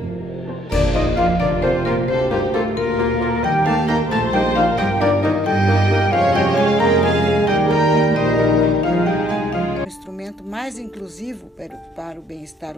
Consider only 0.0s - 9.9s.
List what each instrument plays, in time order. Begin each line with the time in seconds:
Already playing: violin section A#3, marimba F4
0.01 double bass section F1, tuba F1, cello section F2
0.48 viola section C4 C5, violin section A5
0.71 double bass section A#1, tuba A#1, cello section D3, french horn section D4, violin section A#4, flute D5, oboe D5, marimba D5, concert bass drum, crash
0.94 cello section D#3, violin section A#3 F4 C5, bassoon A#3, french horn section D#4, clarinet F4, flute D#5, marimba D#5, oboe D#5
1.16 cello section F3, violin section A#3 F4 D5, bassoon A#3, french horn section F4, clarinet F4, oboe F5, marimba F5, flute F5
1.40 double bass section F1, tuba F1, cello section D3, french horn section D4, viola section F4, violin section A#4, flute D5, marimba D5, oboe D5
1.62 cello section C3, bassoon A#3, violin section A#3 F4 A4, french horn section C4, clarinet F4, marimba C5, flute C5, oboe C5
1.85 cello section A#2, bassoon A#3, french horn section A#3, violin section A#3 F4 G4, clarinet F4, flute A#4, marimba A#4, oboe A#4
2.08 tuba D2, double bass section D2, cello section C3, french horn section C4, viola section G4, violin section A4, flute C5, marimba C5, oboe C5
2.31 cello section G2, french horn section G3, bassoon A#3, violin section A#3 D#4 F4, clarinet F4, marimba G4, flute G4, oboe G4
2.54 cello section A2, french horn section A3, bassoon A#3, violin section A#3 F4, clarinet F4, marimba A4, flute A4, oboe A4
2.76 double bass section D2, tuba D2, cello section A#2, french horn section A#3, violin section F4, viola section F4, flute A#4, marimba A#4, oboe A#4
2.98 violin section A#3 F4, bassoon A#3, clarinet F4, viola section G4
3.21 bassoon A#3, violin section A#3 F4, clarinet F4, viola section A4
3.43 double bass section D#2, tuba D#2, cello section G3, viola section G4, french horn section G4, violin section D#5, oboe G5, flute G5, marimba G5
3.65 cello section A3, bassoon A#3, violin section A#3 D#4 F5, clarinet D#4, french horn section A4, marimba A5, flute A5, oboe A5
3.88 cello section A#3, bassoon A#3, violin section A#3 D#4 G5, clarinet D#4, french horn section A#4, oboe A#5, flute A#5, marimba A#5
4.10 double bass section A#1, tuba A#1, cello section A3, french horn section A4, viola section C5, violin section F5, flute A5, marimba A5, oboe A5
4.33 cello section G3, bassoon A#3, violin section A#3 D#4 D#5, clarinet D#4, french horn section G4, flute G5, marimba G5, oboe G5
4.55 cello section F3, violin section A#3 D#4 D5, bassoon A#3, clarinet D#4, french horn section F4, flute F5, marimba F5, oboe F5
4.78 tuba G1, double bass section G2, cello section G3, french horn section G4, viola section A#4, violin section D#5, flute G5, marimba G5, oboe G5
5.01 cello section D3, violin section A#3 D#4 A#4, bassoon A#3, french horn section D4, clarinet D#4, flute D5, oboe D5, marimba D5
5.23 cello section D#3, violin section A#3 D#4 C5, bassoon A#3, clarinet D#4, french horn section D#4, oboe D#5, flute D#5, marimba D#5
5.45 tuba G1, double bass section G2, cello section G3, french horn section G4, viola section A4, violin section D#5, flute G5, marimba G5, oboe G5
5.68 bassoon A#3, violin section A#3 D#4, clarinet D#4, viola section G4
5.91 bassoon A#3, violin section A#3 D#4, clarinet D#4, viola section A#4
6.12 tuba F1, double bass section F2, cello section F3, bassoon G#3, clarinet C#4, french horn section F4, viola section C#5, violin section C#5, flute F5, oboe F5, marimba F5
6.34 cello section G3, violin section G#3 C#4 D#5, french horn section G4, flute G5, marimba G5, oboe G5
6.57 cello section G#3, violin section G#3 C#4 F5, french horn section G#4, flute G#5, marimba G#5, oboe G#5
6.79 tuba F1, double bass section F2, cello section A#3, viola section G#4, french horn section A#4, violin section G5, flute A#5, marimba A#5, oboe A#5
7.02 violin section G#3 C#4 F5, cello section G#3, french horn section G#4, flute G#5, marimba G#5, oboe G#5
7.26 violin section G#3 C#4
7.47 double bass section D#2, tuba D#2, bassoon G3, cello section G3, clarinet D#4, french horn section G4, viola section A#4, violin section D#5, marimba G5, flute G5, oboe G5
7.69 violin section G3 D#4 G5, cello section A#3, french horn section A#4, flute A#5, marimba A#5, oboe A#5
7.94 violin section G3 D#4
8.15 double bass section A#1, tuba A#1, cello section D#3, french horn section D#4, violin section A#4, viola section C5, flute D#5, marimba D#5, oboe D#5
8.38 violin section G3 D#4, viola section A#4
8.61 violin section G3 D#4, viola section G4
8.83 tuba C2, double bass section C2, cello section F3, bassoon G#3, violin section G#3 D#4 C#5, clarinet D#4, french horn section F4, viola section G#4, marimba F5, flute F5, oboe F5
9.06 cello section G3, french horn section G4, violin section D#5, flute G5, marimba G5, oboe G5
9.29 cello section G#3, french horn section G#4, violin section F5, marimba G#5, flute G#5, oboe G#5
9.53 double bass section C#2, tuba C#2, cello section F3, violin section G#3 F4 C#5, bassoon G#3, french horn section F4, clarinet F4, viola section G#4, marimba F5, flute F5, oboe F5
9.76 cello section C#3, french horn section C#4, violin section A#4, marimba C#5, flute C#5, oboe C#5